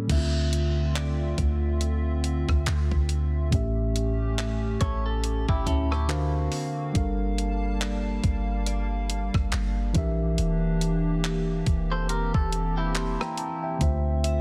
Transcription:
Already playing: A2 G3 A#3 C#4 A4
0.07 D2 D3 A3 C4 E4 F4 E5, kick, closed hi-hat, crash
0.12 E5
0.17 F4
0.53 closed hi-hat
0.95 D5, clap, closed hi-hat
1.38 D2, kick, closed hi-hat
1.81 closed hi-hat
2.24 closed hi-hat
2.49 D2, kick, cross-stick
2.66 D2, clap, closed hi-hat
2.92 D2, kick
3.09 closed hi-hat
3.50 A1 A2 A3 C#4 G4, kick, closed hi-hat
3.55 E5
3.96 closed hi-hat
4.38 E5, clap, closed hi-hat
4.81 A1 A4 C#5, kick, closed hi-hat
5.06 A4
5.24 closed hi-hat
5.49 G1 E4 G4 E5 G5, kick
5.67 D2 C#4 E4 A5, kick, closed hi-hat
5.91 E4 G4 A5 C#6, cross-stick
6.08 D3 A#3 C4 D4 F#4 A#4 C5 F5, clap, closed hi-hat
6.52 open hi-hat
6.93 G1 G3 A#3 D4 A4 A#4 A5, kick, closed hi-hat
6.97 F5
7.38 closed hi-hat
7.81 D5, clap, closed hi-hat
8.24 G1, kick, closed hi-hat
8.66 D5, closed hi-hat
9.10 closed hi-hat
9.34 G1, kick, cross-stick
9.52 G1, clap, closed hi-hat
9.93 A#1 E3 A#3 D4 G4 A#4, kick, closed hi-hat
9.98 E5
10.38 E1, closed hi-hat
10.81 closed hi-hat
11.24 clap, closed hi-hat
11.66 E1 C4, kick, closed hi-hat
11.92 A4 C5
12.09 G4 A#4, closed hi-hat
12.34 E1 A4, kick
12.52 closed hi-hat
12.77 E4 G4
12.95 A5 C6, clap, closed hi-hat
13.20 G5 A#5, cross-stick
13.37 A5, closed hi-hat
13.63 E5 G5
13.79 D2 D3 A3 C4 F4 C5 E5, kick, closed hi-hat
13.83 E5
14.24 E5, closed hi-hat

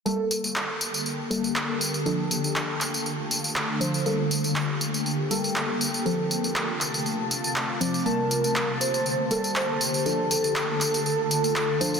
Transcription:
0.05 D3 G3 A#3 G4 A4, tambourine
0.31 tambourine
0.44 tambourine
0.56 clap
0.81 tambourine
0.94 tambourine
1.06 tambourine
1.30 G3 A#3 A4, tambourine
1.44 tambourine
1.56 clap, tambourine
1.81 tambourine
1.94 tambourine
2.06 D3 F3 A3 D4 F4 A4, tambourine
2.31 tambourine
2.44 tambourine
2.56 clap, tambourine
2.81 clap, tambourine
2.94 tambourine
3.06 tambourine
3.31 tambourine
3.44 tambourine
3.56 clap, tambourine
3.81 F3 D4 C5, tambourine
3.94 tambourine
4.05 G3 A#3 G4 A4 A5, tambourine
4.31 tambourine
4.44 tambourine
4.56 clap, tambourine
4.81 tambourine
4.94 tambourine
5.06 tambourine
5.31 G3 A#3 A4, tambourine
5.44 tambourine
5.56 clap, tambourine
5.81 tambourine
5.94 tambourine
6.05 C3 F3 A3 C4 F4 A4, tambourine
6.31 tambourine
6.44 tambourine
6.56 clap, tambourine
6.81 clap, tambourine
6.94 tambourine
7.06 tambourine
7.31 tambourine
7.44 tambourine
7.56 clap, tambourine
7.81 F3 C4 D5, tambourine
7.94 tambourine
8.06 D3 G3 A#3 G4 A#4 A5, tambourine
8.31 tambourine
8.44 tambourine
8.56 clap, tambourine
8.80 C5, tambourine
8.94 tambourine
9.06 tambourine
9.31 G3 A#3 A4, tambourine
9.44 tambourine
9.56 C5, clap, tambourine
9.81 tambourine
9.94 tambourine
10.06 F3 A3 D4 F4 A4, tambourine
10.31 A4, tambourine
10.44 tambourine
10.56 clap, tambourine
10.81 clap, tambourine
10.94 tambourine
11.06 tambourine
11.31 tambourine
11.44 tambourine
11.56 clap, tambourine
11.81 F3 D4 C5, tambourine
11.94 tambourine

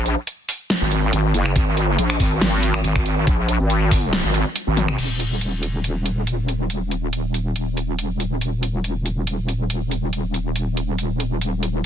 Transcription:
Already playing: A#1
0.06 closed hi-hat
0.27 closed hi-hat
0.49 open hi-hat
0.70 snare, closed hi-hat
0.81 G#1
0.91 closed hi-hat
1.13 G#1, closed hi-hat
1.34 F#1, closed hi-hat
1.46 finger snap
1.56 G#1, kick, closed hi-hat
1.77 closed hi-hat
1.99 A#1, closed hi-hat
2.10 finger snap
2.20 G#1, kick, open hi-hat
2.41 G#1, snare, closed hi-hat
2.63 closed hi-hat
2.74 finger snap
2.84 G#1, closed hi-hat
2.96 finger snap, kick
3.06 closed hi-hat
3.27 A#1, kick, closed hi-hat
3.49 closed hi-hat
3.60 G#1
3.70 closed hi-hat
3.91 kick, open hi-hat
4.13 snare, closed hi-hat
4.24 G#1
4.34 closed hi-hat
4.56 closed hi-hat
4.67 G#1
4.77 closed hi-hat, high tom
4.88 finger snap, mid tom
4.98 D#1, closed hi-hat, crash
5.20 closed hi-hat
5.41 closed hi-hat
5.63 closed hi-hat
5.84 closed hi-hat
6.06 closed hi-hat
6.27 closed hi-hat
6.49 closed hi-hat
6.70 closed hi-hat
6.91 closed hi-hat
7.13 closed hi-hat
7.34 closed hi-hat
7.56 closed hi-hat
7.77 closed hi-hat
7.99 closed hi-hat
8.20 closed hi-hat
8.41 closed hi-hat
8.63 closed hi-hat
8.84 closed hi-hat
9.06 closed hi-hat
9.27 closed hi-hat
9.49 closed hi-hat
9.70 closed hi-hat
9.91 closed hi-hat
10.13 closed hi-hat
10.34 closed hi-hat
10.56 closed hi-hat
10.77 closed hi-hat
10.99 closed hi-hat
11.20 closed hi-hat
11.41 closed hi-hat
11.63 closed hi-hat

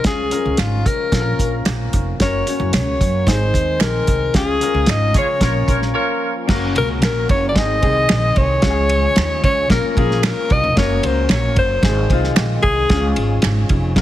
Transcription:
Already playing: G#3
0.04 C#2 F3 C#4 F4 G#4, kick, snare, closed hi-hat
0.30 C#4 F4 A#4, closed hi-hat
0.45 C#2
0.57 G#1 F4, finger snap, snare, closed hi-hat
0.86 C#3 A#4, kick, closed hi-hat
1.11 A#1 A#3 C#4 F4 A4, kick, snare, closed hi-hat
1.20 A#4
1.39 A#1, kick, closed hi-hat
1.65 A#1, finger snap, snare, closed hi-hat
1.93 F1, kick, closed hi-hat
2.18 F#1 F#3 C#4 F#4 A#4 C#5, kick, snare, closed hi-hat
2.47 C#4 F#4 C#5, closed hi-hat
2.60 F#1
2.73 C#2 C#5, finger snap, snare, closed hi-hat
3.01 F#2, kick, closed hi-hat
3.26 G#1 D#3 G#3 C4 D#4 G#4 C5, kick, snare, closed hi-hat
3.54 D#2, kick, closed hi-hat
3.80 A#1 A#4, finger snap, snare, closed hi-hat
4.07 C2, kick, closed hi-hat
4.33 C#2 F3 C#4 F4 G#4, kick, snare, closed hi-hat
4.60 C#4 F4 A#4, closed hi-hat
4.74 C#2
4.86 G#1, finger snap, snare, closed hi-hat
4.91 D#5
5.14 C#3 F4 G#4 C#5, kick, closed hi-hat
5.41 A#1 A#3 C#4 F4 A#4 C#5, kick, snare, closed hi-hat
5.68 A#1 F4 A#4 C#5, kick, closed hi-hat
5.82 snare
5.94 F4 A#4 C#5
6.47 F#1 F#3 A#3 C#4 F#4 A#4, kick, snare, crash
6.75 C#2 A#4, ride
7.02 A#1 A#4, finger snap, snare, ride
7.29 F#1 C#5, kick, ride
7.49 D5
7.54 G#1 D#3 G#3 C4 D#4 D#5, kick, snare, ride
7.58 G#4
7.81 C2 G#3 C4 D#4 G#4, kick, ride
8.09 A#1, finger snap, snare, ride
8.36 C2 C#5, kick, ride
8.61 C#2 F3 G#3 C#4 F4 F#4, kick, snare, ride
8.70 G#4
8.89 ride
9.16 D#2, finger snap, snare, ride
9.44 C#2 C#5, kick, ride
9.69 A#1 A#3 C#4 F4 A#4, kick, snare, ride
9.84 muted upright bass stroke
9.91 A#4
9.96 A#1 A#3 C#4 F4 G#4 A#4, kick, ride
10.11 snare
10.23 A#4, finger snap, snare, ride
10.50 C2 D#5, kick, ride
10.64 F1
10.76 F#1 F#3 A#3 C#4 F#4 A#4 C#5, kick, snare, ride
11.03 C#2 C5, ride
11.29 A#1 C#5, finger snap, snare, ride
11.56 F#1 C5, kick, ride
11.82 G#1 D#3 G#3 C4 D#4 G#4, kick, snare, ride
12.10 C2 G#3 C4 D#4 F4, kick, ride
12.24 snare
12.36 A#1, finger snap, snare, ride
12.63 C2 G#4, kick, ride
12.89 C#2 F3 G#3 C#4 F4 G#4, kick, snare, ride
13.16 G#1, ride
13.42 G#1, finger snap, snare, ride
13.69 F1, kick, ride
13.96 A#1 A#3 C#4 F4 A#4, kick, snare, ride

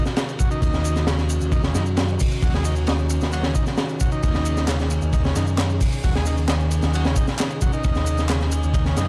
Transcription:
Already playing: D#3 C#4 F#4
0.06 snare, shaker
0.17 snare, ride, shaker
0.29 ride, shaker
0.39 F#3, kick, ride, shaker
0.51 D#3, ride, shaker
0.62 D#2 D#3, kick, ride, shaker
0.73 snare, shaker
0.85 ride, shaker
0.96 snare, shaker
1.07 C#3, snare, ride, shaker
1.18 snare, shaker
1.29 ride, shaker
1.41 D#2, shaker
1.52 D#3, kick, ride, shaker
1.64 C#3, snare, shaker
1.75 F#2 D#3, snare, ride, shaker
1.86 shaker
1.97 snare, ride, shaker
2.08 shaker
2.19 kick, open hi-hat, shaker
2.31 ride, shaker
2.42 D#2 F#3, kick, ride, shaker
2.54 G#3, snare, shaker
2.65 D#3, ride, shaker
2.76 shaker
2.87 D#4, snare, ride, shaker
2.99 shaker
3.10 ride, shaker
3.21 D#2, snare, shaker
3.32 F#3, ride, shaker
3.43 C#3, snare, shaker
3.55 D#3, kick, ride, shaker
3.66 snare, shaker
3.77 snare, ride, shaker
3.89 ride, shaker
4.00 F#3, kick, ride, shaker
4.12 D#3, ride, shaker
4.23 D#2 D#3 G#4, kick, ride, shaker
4.34 snare, shaker
4.45 ride, shaker
4.57 snare, shaker
4.68 C#3, snare, clap, ride, shaker
4.79 snare, shaker
4.90 ride, shaker
5.02 D#2, shaker
5.13 D#3, kick, ride, shaker
5.25 C#3, snare, shaker
5.36 F#2 D#3, snare, ride, shaker
5.47 shaker
5.58 snare, clap, ride, shaker
5.70 shaker
5.81 kick, open hi-hat, shaker
5.92 ride, shaker
6.04 D#2 F#3, kick, ride, shaker
6.15 G#3, snare, shaker
6.26 D#3, ride, shaker
6.37 shaker
6.48 D#4, snare, clap, ride, shaker
6.60 shaker
6.71 ride, shaker
6.82 D#2, snare, shaker
6.94 F#3, ride, shaker
7.05 C#3, snare, shaker
7.16 D#3, kick, ride, shaker
7.27 snare, shaker
7.39 snare, clap, ride, shaker
7.50 ride, shaker
7.61 F#3, kick, ride, shaker
7.73 D#3, ride, shaker
7.84 D#2 D#3, kick, ride, shaker
7.95 snare, shaker
8.06 ride, shaker
8.18 snare, shaker
8.29 C#3, snare, clap, ride, shaker
8.40 snare, shaker
8.52 ride, shaker
8.63 D#2, shaker
8.74 D#3, kick, ride, shaker
8.86 C#3, snare, shaker
8.96 F#2 D#3, snare, ride, shaker

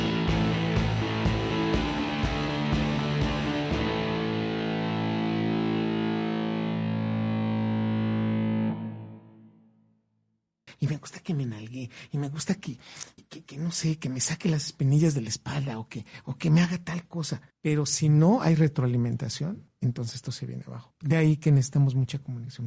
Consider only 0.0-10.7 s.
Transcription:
0.05 A2 E3 A3
0.27 A2 E3 A3, kick, snare, open hi-hat
0.52 A2 E3 A3
0.76 A2 E3 A3, kick, snare, open hi-hat
1.02 A2 E3 A3
1.25 A2 E3 A3, kick, snare, open hi-hat
1.49 A2 E3 A3
1.73 D3 A3 D4, kick, snare, open hi-hat
1.98 D3 A3 D4
2.23 D3 A3 D4, kick, snare, open hi-hat
2.48 D3 A3 D4
2.72 D3 A3 D4, kick, snare, open hi-hat
2.98 D3 A3 D4
3.21 D3 A3 D4, kick, snare, open hi-hat
3.46 D3 A3 D4
3.70 A2 E3 A3, snare, floor tom

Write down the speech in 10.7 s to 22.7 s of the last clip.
y me gusta que me nalgue, y me gusta que, que, que, no sé, que me saque las espinillas de la espalda, o que, o que me haga tal cosa. Pero si no hay retroalimentación, entonces esto se viene abajo. De ahí que necesitamos mucha comunicación.